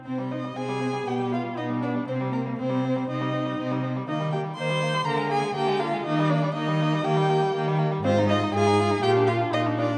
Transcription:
<<
  \new Staff \with { instrumentName = "Violin" } { \time 4/4 \key c \minor \tempo 4 = 120 c''8 ees''8 aes''4 g''8 f''8 ees''8 d''8 | c''8 bes'8 c''4 ees''4. r8 | ees''8 g''8 c'''4 bes''8 aes''8 g''8 f''8 | ees''8 d''8 ees''4 g''4. r8 |
\key f \dorian c''8 ees''8 aes''4 g''8 f''8 ees''8 d''8 | }
  \new Staff \with { instrumentName = "Viola" } { \time 4/4 \key c \minor c'8 ees'8 aes'4 g'8 f'8 ees'8 d'8 | c'8 bes8 c'4 ees'4. r8 | ees'8 g'8 c''4 bes'8 aes'8 g'8 f'8 | ees'8 d'8 ees'4 g'4. r8 |
\key f \dorian c'8 ees'8 aes'4 g'8 f'8 ees'8 d'8 | }
  \new Staff \with { instrumentName = "Violin" } { \time 4/4 \key c \minor c'16 g16 c'16 g16 c'16 g16 c'16 g16 b16 g16 b16 g16 b16 g16 b16 g16 | c'16 g16 c'16 g16 c'16 g16 c'16 g16 c'16 g16 c'16 g16 c'16 g16 c'16 g16 | bes16 g16 bes16 g16 bes16 g16 bes16 g16 bes16 aes16 bes16 aes16 bes16 aes16 bes16 aes16 | bes16 g16 bes16 g16 bes16 g16 bes16 g16 bes16 g16 bes16 g16 bes16 g16 bes16 g16 |
\key f \dorian f'16 ees'16 f'16 ees'16 f'16 ees'16 f'16 ees'16 f'16 d'16 f'16 d'16 f'16 d'16 f'16 d'16 | }
  \new Staff \with { instrumentName = "Cello" } { \clef bass \time 4/4 \key c \minor c4 c4 b,4 b,4 | c4 c4 c4 c4 | ees4 ees4 d4 d4 | ees4 ees4 ees4 ees4 |
\key f \dorian aes,4 aes,4 bes,4 bes,4 | }
>>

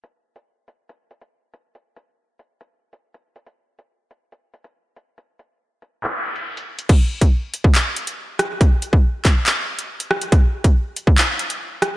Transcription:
\new DrumStaff \with { instrumentName = "Drums" } \drummode { \time 4/4 \tempo 4 = 140 hh8. hh16 r8 hh8 hh8 hh16 hh16 r8 hh8 | hh8 hh8 r8 hh8 hh8. hh16 r16 hh8 hh16 | hh8. hh16 r8 hh8 hh8 hh16 hh16 r8 hh8 | hh8 hh8 r8 hh8 <hc hh>8. hh16 r16 hh8 hh16 |
<cymc hh bd>8. <hh bd>16 r8 hh16 bd16 <hc hh>8 hh16 hh16 r8 <hh ss>8 | <hh bd>8 hh16 bd16 r8 <hc hh bd>8 <hc hh>8. hh16 r16 hh16 ss16 hh16 | <hh bd>8. <hh bd>16 r8 hh16 bd16 <hc hh>8 hh16 hh16 r8 <hh ss>8 | }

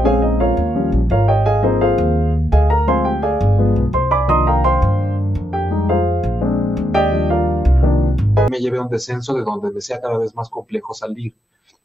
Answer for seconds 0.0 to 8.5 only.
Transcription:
<<
  \new Staff \with { instrumentName = "Upright piano" } { \time 4/4 \key ees \major \tempo 4 = 169 <aes' des'' f'' aes''>8 <ees' ees''>8 <f' bes' des'' f''>4. r8 <f' bes' des'' f''>8 <g' des'' ees'' g''>8 | <aes' ees'' f'' aes''>8 <ees' aes' c'' ees''>8 <f' aes' c'' f''>4. r8 <aes' ees'' f'' aes''>8 <bes' bes''>8 | <c'' f'' aes'' c'''>8 <g' g''>8 <aes' d'' f'' aes''>4. r8 <c'' c'''>8 <d'' aes'' b'' d'''>8 | <ees'' bes'' c''' ees'''>8 <bes' f'' g'' bes''>8 <c'' f'' g'' c'''>4. r4 <g' g''>8~ |
<g' g''>8 <f' aes' c'' f''>4. r4. <g' d'' ees'' g''>8~ | <g' d'' ees'' g''>8 <f' bes' d'' f''>4. r4. <aes' ces'' ees'' aes''>8 | }
  \new Staff \with { instrumentName = "Upright piano" } { \clef bass \time 4/4 \key ees \major <des aes c'>4. r8 <f g des'>8 r4. | r8 <f bes c'>4. r2 | <f aes c'>8 r4. <f aes b>8 r4. | <ees f bes d'>1 |
<g aes ees'>8 r4. <aes c' d'>2 | <f g d'>4. r8 <ees f bes d'>8 r4. | }
  \new Staff \with { instrumentName = "Upright bass" } { \clef bass \time 4/4 \key ees \major bes,,4. ees,4 bes,,8 aes,,4~ | aes,,4. ees,4. d,4~ | d,4. g,,4 b,,8 c,4~ | c,4. g,4. f,4~ |
f,4. bes,,4. ees,4~ | ees,4. c,4. aes,,4 | }
>>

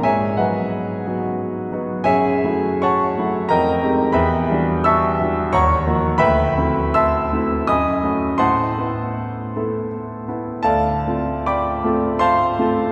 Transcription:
\new Staff \with { instrumentName = "Grand piano" } { \time 3/4 \key gis \minor \tempo 4 = 83 << { <gis' cis'' e'' gis''>8 <fis' b' dis'' fis''>2 r8 | <gis' cis'' e'' gis''>4 <cis'' fis'' a'' cis'''>4 <ais' ees'' g'' ais''>4 | <b' e'' g'' b''>4 <e'' a'' cis''' e'''>4 <cis'' fis'' ais'' cis'''>4 | \key d \mixolydian <b' e'' g'' b''>4 <e'' a'' c''' e'''>4 <dis'' aes'' b'' dis'''>4 |
<c'' fis'' a'' c'''>2 r4 | <a' d'' f'' a''>4 <d'' g'' b'' d'''>4 <c'' f'' a'' c'''>4 | } \\ { gis,8 <fis b dis'>4 <fis b dis' fis'>4 <fis b dis' fis'>8 | fis,8 <fis a e' fis'>4 <fis a e' fis'>8 f,8 <aes c' ees' g'>8 | e,8 <e g d' fis'>4 <e g d' fis'>8 dis,8 <eis ais dis' fis'>8 | d,8 <a c' e' fis'>4 <a c' e' fis'>8 fis,8 <a cis' fis' a'>8 |
a,8 <a b e' a'>4 <a b e' a'>4 <a b e' a'>8 | d,8 <a c' f' a'>4 <a c' f' a'>4 <a c' f' a'>8 | } >> }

